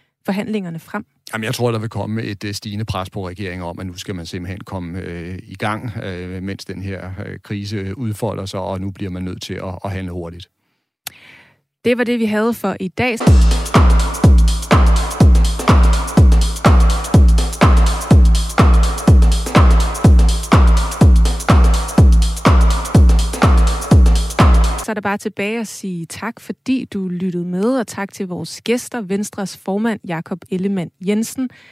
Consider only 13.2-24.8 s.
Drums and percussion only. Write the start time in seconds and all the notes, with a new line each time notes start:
13.27 kick, closed hi-hat, crash, shaker
13.41 closed hi-hat, shaker
13.51 snare, closed hi-hat, open hi-hat
13.66 closed hi-hat, shaker
13.75 kick, snare, clap, closed hi-hat, shaker
13.90 snare, closed hi-hat, shaker
13.99 closed hi-hat, open hi-hat
14.14 shaker
14.24 kick, closed hi-hat, shaker
14.38 closed hi-hat, shaker
14.48 closed hi-hat, open hi-hat
14.62 closed hi-hat, shaker
14.72 kick, snare, clap, closed hi-hat, shaker
14.86 closed hi-hat, shaker
14.96 closed hi-hat, open hi-hat
15.11 closed hi-hat, shaker
15.20 kick, closed hi-hat, shaker
15.35 snare, closed hi-hat, shaker
15.45 closed hi-hat, open hi-hat
15.59 snare, closed hi-hat, shaker
15.68 kick, snare, clap, closed hi-hat, shaker
15.83 snare, closed hi-hat, shaker
15.93 closed hi-hat, open hi-hat
16.08 shaker
16.17 kick, closed hi-hat, shaker
16.32 snare, closed hi-hat, shaker
16.41 closed hi-hat, open hi-hat
16.56 closed hi-hat, shaker
16.65 kick, snare, clap, closed hi-hat, shaker
16.80 closed hi-hat, shaker
16.90 closed hi-hat, open hi-hat
17.04 closed hi-hat, shaker
17.14 kick, closed hi-hat, shaker
17.28 closed hi-hat, shaker
17.38 snare, closed hi-hat, open hi-hat
17.53 closed hi-hat, shaker
17.62 kick, snare, clap, closed hi-hat, shaker
17.77 snare, closed hi-hat, shaker
17.86 closed hi-hat, open hi-hat
18.01 shaker
18.11 kick, closed hi-hat, shaker
18.25 closed hi-hat, shaker
18.35 closed hi-hat, open hi-hat
18.49 closed hi-hat, shaker
18.59 kick, snare, clap, closed hi-hat, shaker
18.74 closed hi-hat, shaker
18.83 closed hi-hat, open hi-hat
18.98 closed hi-hat, shaker
19.07 kick, closed hi-hat, shaker
19.22 snare, closed hi-hat, shaker
19.32 closed hi-hat, open hi-hat
19.46 snare, closed hi-hat, shaker
19.56 kick, snare, clap, closed hi-hat, shaker
19.70 snare, closed hi-hat, shaker
19.80 closed hi-hat, open hi-hat
19.95 shaker
20.04 kick, closed hi-hat, shaker
20.19 snare, closed hi-hat, shaker
20.28 closed hi-hat, open hi-hat
20.43 closed hi-hat, shaker
20.52 kick, snare, clap, closed hi-hat, shaker
20.67 closed hi-hat, shaker
20.77 closed hi-hat, open hi-hat
20.91 closed hi-hat, shaker
21.01 kick, closed hi-hat, shaker
21.16 closed hi-hat, shaker
21.25 snare, closed hi-hat, open hi-hat
21.40 closed hi-hat, shaker
21.49 kick, snare, clap, closed hi-hat, shaker
21.64 snare, closed hi-hat, shaker
21.74 closed hi-hat, open hi-hat
21.89 shaker
21.98 kick, closed hi-hat, shaker
22.12 closed hi-hat, shaker
22.22 closed hi-hat, open hi-hat
22.37 closed hi-hat, shaker
22.46 kick, snare, clap, closed hi-hat, shaker
22.61 closed hi-hat, shaker
22.70 closed hi-hat, open hi-hat
22.85 closed hi-hat, shaker
22.95 kick, closed hi-hat, shaker
23.09 snare, closed hi-hat, shaker
23.19 closed hi-hat, open hi-hat
23.33 snare, closed hi-hat, shaker
23.43 kick, snare, clap, closed hi-hat, shaker
23.57 snare, closed hi-hat, shaker
23.67 closed hi-hat, open hi-hat
23.82 shaker
23.91 kick, closed hi-hat, shaker
24.06 snare, closed hi-hat, shaker
24.15 closed hi-hat, open hi-hat
24.30 closed hi-hat, shaker
24.39 kick, snare, clap, closed hi-hat, shaker
24.54 closed hi-hat, shaker
24.64 closed hi-hat, open hi-hat
24.78 closed hi-hat, shaker